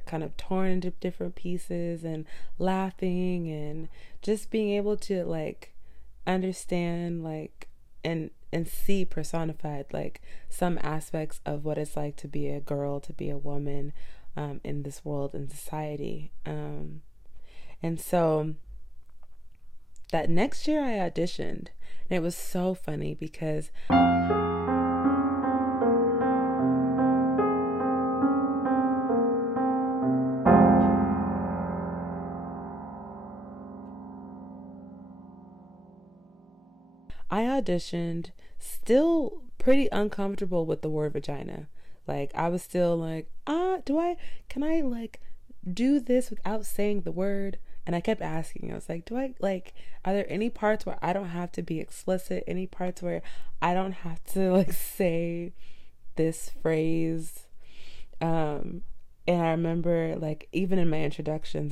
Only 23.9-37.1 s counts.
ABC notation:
X:1
M:4/4
L:1/16
Q:1/4=36
K:Fm
V:1 name="Grand piano"
F,, A C D C B, C C, C A C D C B, C C, | z16 |]
V:2 name="Grand piano" clef=bass
f12- f2 z2 | [F,,,C,,F,A,CF]16 |]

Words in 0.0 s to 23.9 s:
kind of torn into different pieces and laughing and just being able to like understand like and and see personified like some aspects of what it's like to be a girl, to be a woman, um, in this world and society. Um, and so that next year I auditioned, and it was so funny because